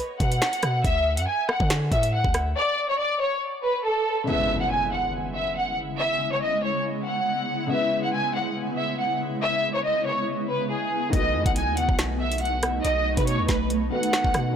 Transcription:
0.20 B2 F#5, kick, closed hi-hat
0.32 closed hi-hat
0.42 finger snap, snare
0.53 closed hi-hat
0.63 B2, cross-stick, closed hi-hat
0.84 D2 E5, kick, closed hi-hat
1.17 F#2 F#5, closed hi-hat
1.28 G#5
1.49 F#5, cross-stick
1.60 D3, kick
1.70 finger snap, snare, closed hi-hat
1.92 A2 E5, kick, closed hi-hat
2.03 closed hi-hat
2.13 F#5
2.24 D2, kick
2.34 cross-stick, closed hi-hat
2.56 D5
2.89 C#5
2.99 D5
3.20 C#5
3.63 B4
3.85 A4
4.24 C#3 G#3 B3 E4 E5, impact
4.29 E4 B4
4.60 F#5
4.70 G#5
4.92 F#5
5.35 E5
5.56 F#5
5.99 E5
6.32 C#5
6.42 D#5
6.63 C#5
7.06 F#5
7.67 C#3 G#3 B3 E5
7.72 E4 B4
8.03 F#5
8.13 G#5
8.35 F#5
8.78 E5
8.99 F#5
9.42 E5
9.75 C#5
9.85 D#5
10.06 C#5
10.49 B4
10.70 G#4
11.10 B1 D#3 A3 B3 D#4 D#5, kick, closed hi-hat
11.15 F#4 B4
11.35 F#2
11.46 B1 F#5, kick, closed hi-hat
11.56 G#5, closed hi-hat
11.67 D#2
11.77 F#5, closed hi-hat
11.89 B1, kick
11.99 finger snap, snare, closed hi-hat
12.20 E5
12.32 closed hi-hat
12.38 F#5, closed hi-hat
12.45 closed hi-hat
12.63 cross-stick, closed hi-hat
12.85 B1 D#5, closed hi-hat
13.17 B2 B4, kick, closed hi-hat
13.27 C#5, closed hi-hat
13.39 D#2
13.48 B1 B4, kick, snare, closed hi-hat
13.70 closed hi-hat
13.90 D#3 A3 B3 F#4 B4 F#5
14.03 closed hi-hat
14.13 finger snap, snare
14.24 B1, kick
14.34 B2, cross-stick, closed hi-hat

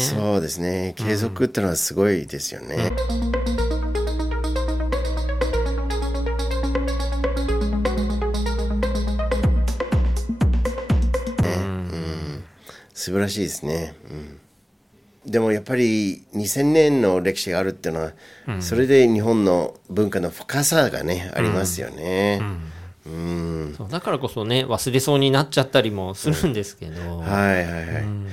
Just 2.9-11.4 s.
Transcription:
Already playing: A#1
2.97 C5, tambourine
3.09 A#3, tambourine
3.22 A#3, tambourine
3.34 C5, cross-stick
3.46 A#3, tambourine
3.58 A#1 A#4, tambourine
3.70 D#4, tambourine
3.82 D#4
3.95 G#4, tambourine
4.07 D#4, tambourine
4.19 D#4, tambourine
4.31 A#4
4.44 D#4, tambourine
4.56 C5, tambourine
4.68 D#4, tambourine
4.80 D#4
4.92 C#5, cross-stick, tambourine
5.04 D#4, tambourine
5.17 D#4, tambourine
5.29 C#5
5.41 D#4, cross-stick, tambourine
5.53 A#1 A#4, tambourine
5.66 C#4, tambourine
5.78 C#4
5.90 G#4, tambourine
6.02 C#4, tambourine
6.14 C#4, tambourine
6.26 A#4
6.39 C#4, tambourine
6.51 C5, tambourine
6.63 C#4, tambourine
6.75 C#4, cross-stick
6.88 C#5, tambourine
6.99 C#4, tambourine
7.12 C#4, tambourine
7.24 C#5, cross-stick
7.36 C#4, tambourine
7.48 A#1 G#4, tambourine
7.61 G#3, tambourine
7.73 G#3
7.85 F#4, cross-stick, tambourine
7.97 G#3, tambourine
8.10 G#3, tambourine
8.21 G#4
8.34 G#3, tambourine
8.46 A#4, tambourine
8.58 G#3, tambourine
8.70 G#3
8.83 C5, cross-stick, tambourine
8.95 G#3, tambourine
9.07 G#3, tambourine
9.19 D#5
9.31 G#3, cross-stick, tambourine
9.43 G#4, kick, shaker
9.56 A#3
9.68 A#3, snare, open hi-hat, shaker
9.80 F4, cross-stick, snare
9.92 A#3, kick, snare, shaker
10.05 A#3, snare
10.16 G#4, open hi-hat, shaker
10.29 A#3
10.41 A#4, kick, shaker
10.53 A#3, snare
10.65 A#3, cross-stick, snare, open hi-hat, shaker
10.78 C5, snare
10.90 A#3, kick, snare, shaker
11.02 A#3, closed hi-hat
11.14 C5, cross-stick, open hi-hat, shaker
11.27 A#3, closed hi-hat
11.38 A#4, kick, shaker

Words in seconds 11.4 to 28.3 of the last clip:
うん素晴らしいですね。うん でもやっぱり2000年の歴史があるっていうのは、それで日本の文化の深さがね、ありますよね。うん。そうだからこそね忘れそうになっちゃったりもするんですけど、はいはいはい。